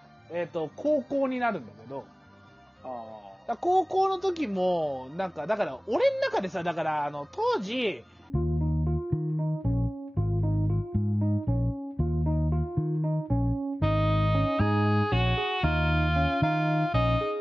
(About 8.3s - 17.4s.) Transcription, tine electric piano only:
X:1
M:7/8
L:1/8
Q:1/4=115
K:Ebm
V:1 name="Tine electric piano"
F E F2 E D2 | F E F2 E D2 | F E F2 E D2 | E2 D E2 D A |
E2 D E2 D A |]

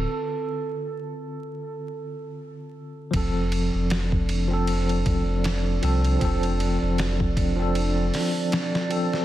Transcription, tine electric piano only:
X:1
M:4/4
L:1/16
Q:"Swing 16ths" 1/4=78
K:Flyd
V:1 name="Tine electric piano"
[D,CF]16 | [F,CA]6- [F,CA] [F,CA]6- [F,CA] [F,CA]2 | [F,CA]6- [F,CA] [F,CA]6- [F,CA] [F,CA]2 |]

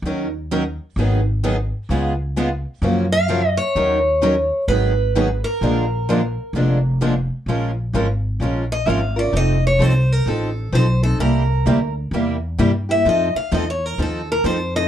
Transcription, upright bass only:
X:1
M:4/4
L:1/8
Q:"Swing" 1/4=129
K:Bbphr
V:1 name="Upright bass" clef=bass
E,,4 A,,,4 | D,,4 G,,4 | E,,4 A,,,4 | B,,,4 F,,,4 |
[K:Fphr] B,,,2 A,,,2 B,,,2 A,,,2 | F,,,2 C,,2 =A,,,2 _C,,2 | C,,2 =D,,2 =E,,2 =G,,2 | F,, z =E,,2 _E,,2 F,,2 |]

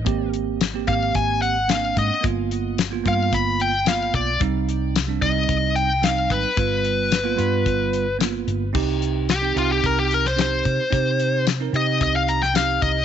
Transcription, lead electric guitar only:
X:1
M:4/4
L:1/16
Q:1/4=110
K:Cm
V:1 name="Lead electric guitar"
z6 f2 a2 ^f2 =f2 e2 | z6 f2 =b2 g2 f2 d2 | z6 e4 g2 f2 =B2- | =B12 z4 |
z4 G2 F G B G B c c4- | c4 z2 e2 e f b g f2 e2 |]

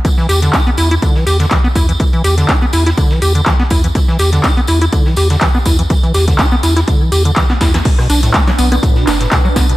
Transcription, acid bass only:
X:1
M:4/4
L:1/16
Q:"Swing 16ths" 1/4=123
K:Edor
V:1 name="Acid bass" clef=bass
E, E, G D, E B, E E D, E, G D, E, B, E E, | E, E, G D, E B, E E D, E, G D, E, B, E E, | E, E, G D, E B, E E D, E, G D, E, B, E E, | E, E, G D, E B, E E D, E, G D, E, B, E E, |
B,, B,, D A,, B, F, B, B, A,, B,, D A,, B,, F, B, B,, |]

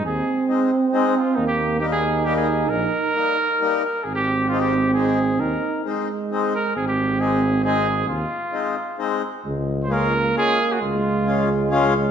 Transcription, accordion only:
X:1
M:3/4
L:1/8
Q:"Swing" 1/4=134
K:Ab
V:1 name="Accordion"
z2 [A,CE] z [A,CE] z | z2 [G,B,E] z [G,B,E] z | z2 [G,B,E] z [G,B,E] z | z2 [A,CE] z [A,CE] z |
z2 [A,CE] z [A,CE] z | z2 [A,CE] z [A,CE] z | z2 [A,CE] z [A,CE] z | [K:Db] z2 [A,DF] z [A,DF] z |
z2 [A,DF] z [A,DF] z |]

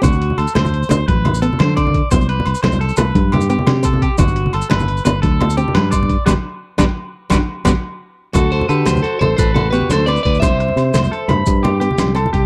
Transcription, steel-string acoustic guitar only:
X:1
M:12/8
L:1/8
Q:3/8=115
K:Dmix
V:1 name="Steel-string acoustic guitar"
C2 z A,2 A,2 z B,2 C2 | B,2 z A,2 A,2 z B,2 C2 | D2 z B,2 B,2 z C2 D2 | [G,B,D] z2 [G,B,D] z2 [G,B,D] z [G,B,D] z3 |
z3 A,2 z3 B,2 C2 | B,,2 z A,2 A,2 z B,2 C2 |]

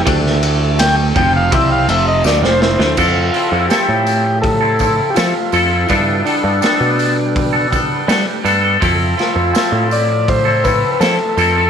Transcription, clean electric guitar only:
X:1
M:4/4
L:1/16
Q:1/4=82
K:Flyd
V:1 name="Clean electric guitar"
[D,A,D]6 [F,,C,F,]2 [C,G,C]2 [F,,C,F,]2 [D,A,] [F,,C,F,]2 [D,A,] | [F,CEA]2 [F,CEA] [CEA] [F,CEA]4- [F,CEA] [CEA] [F,CEA]2 [F,CEA]2 [F,CEA] [CEA] | [G,B,DA]2 [G,B,DA] [B,DA] [G,B,DA]4- [G,B,DA] [B,DA] [G,B,DA]2 [G,B,DA]2 [G,B,DA] [B,DA] | [F,CEA]2 [F,CEA] [CEA] [F,CEA]4- [F,CEA] [CEA] [F,CEA]2 [F,CEA]2 [F,CEA] [CEA] |]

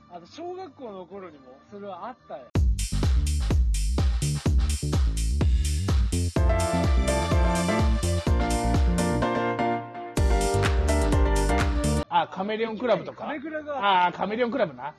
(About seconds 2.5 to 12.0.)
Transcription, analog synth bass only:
X:1
M:4/4
L:1/16
Q:"Swing 16ths" 1/4=126
K:Gdor
V:1 name="Analog synth bass" clef=bass
G,,,2 z G,,, z D,,2 G,,,4 C,,2 z D,, z | D,,2 z D,, z A,,,2 D,,4 G,,2 z F,, z | F,,2 z F,, z C,,2 F,,4 A,,2 z F,, z | B,,,2 z B,,, z F,,2 B,,, z8 |
G,,,2 z G,,, z D,,2 G,,,4 C,,2 z D,, z |]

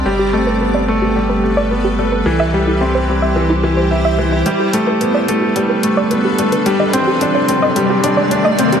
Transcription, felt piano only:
X:1
M:4/4
L:1/8
Q:1/4=109
K:G
V:1 name="Felt piano"
G, A, B, A, G, A, B, A, | E, G, C G, E, E, e E, | G, A, B, A, G, A, B, A, | G, C D C G, D D C |]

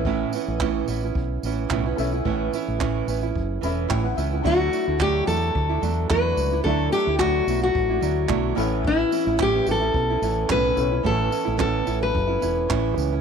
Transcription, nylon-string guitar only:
X:1
M:4/4
L:1/16
Q:"Swing 16ths" 1/4=109
K:D
V:1 name="Nylon-string guitar"
[A,,E,B,CE]2 [E,B,CE]2 [A,,E,B,CE]2 [E,B,CE] [B,CE]3 [E,B,CE]2 [A,,E,B,CE] [B,CE] [E,B,CE] [B,CE] | [A,,E,B,CE]2 [E,B,CE]2 [A,,E,B,CE]2 [E,B,CE] [B,CE]3 [E,B,CE]2 [A,,E,B,CE] [B,CE] [E,B,CE] [B,CE] | [D,F,A,DE]2 [F,A,DE] [A,DE] [D,F,A,DE]2 [F,A,DE]3 [A,DE] [F,A,DE]2 [D,F,A,DE]3 [A,DE] | [D,F,A,DE]2 [F,A,DE] [A,DE] [D,F,A,DE]2 [F,A,DE]3 [A,DE] [F,A,DE]2 [D,F,A,DE]2 [A,,E,B,CE]2- |
[A,,E,B,CE]2 [E,B,CE] [B,CE] [A,,E,B,CE]2 [E,B,CE] [B,CE]2 [B,CE] [E,B,CE]2 [A,,E,B,CE]3 [B,CE] | [A,,E,B,CE]2 [E,B,CE] [B,CE] [A,,E,B,CE]2 [E,B,CE]3 [B,CE] [E,B,CE]2 [A,,E,B,CE]3 [B,CE] |]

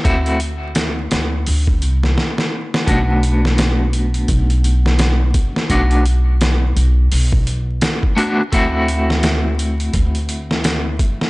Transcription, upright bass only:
X:1
M:4/4
L:1/8
Q:"Swing 16ths" 1/4=85
K:Bphr
V:1 name="Upright bass" clef=bass
D,,3 D,, D,, C,, z2 | B,,,4 B,,,3 z | B,,,3 B,,, B,,,2 z2 | D,,4 D,,3 z |]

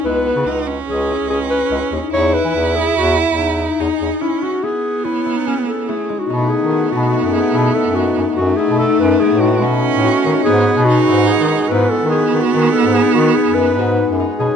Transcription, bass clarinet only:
X:1
M:5/4
L:1/16
Q:1/4=144
K:Bmix
V:1 name="Bass clarinet" clef=bass
C,,3 C, C,,4 C,,3 C,,4- C,, C,, z D,, z | E,,3 E, E,,4 E,,3 E,,4- E,, E,, z E,, z | z16 z4 | B,,3 D,3 B,,3 F,,2 z B,,2 z F,,3 F,, z |
F,,2 z B,,2 z F,,2 z A,,3 B,,3 A,,2 z D, z | G,,3 B,,3 G,,3 D,2 z G,,2 z D,3 D, z | D,2 z G,,2 z D,2 z F,,3 G,,3 F,,2 z B,, z |]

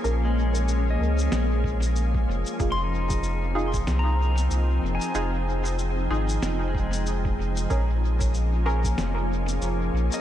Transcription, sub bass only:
X:1
M:4/4
L:1/8
Q:"Swing 16ths" 1/4=94
K:Fm
V:1 name="Sub bass" clef=bass
B,,,3 D,, B,,,3 F,,, | F,,,4 C,,2 C,, F,,, | F,,,3 A,,, F,,,3 F,,, | B,,,4 F,,,2 F,,, B,,, |]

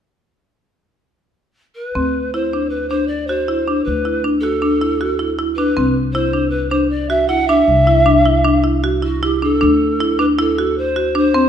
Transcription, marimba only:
X:1
M:5/4
L:1/8
Q:1/4=156
K:Dmix
V:1 name="Marimba"
z8 z2 | C2 E D2 D2 F E D- | D E D F D E F E E D | C2 E D2 D2 F E D- |
D E D E D E F E E D | D2 E D E F2 F D C |]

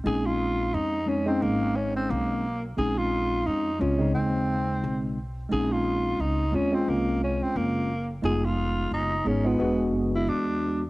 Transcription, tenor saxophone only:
X:1
M:4/4
L:1/16
Q:"Swing 16ths" 1/4=88
K:Bbm
V:1 name="Tenor saxophone"
A F3 E2 D C B,2 D C B,3 z | A F3 E2 D2 C6 z2 | A F3 E2 D C B,2 D C B,3 z | A F3 E2 D _C2 z2 =E =D3 z |]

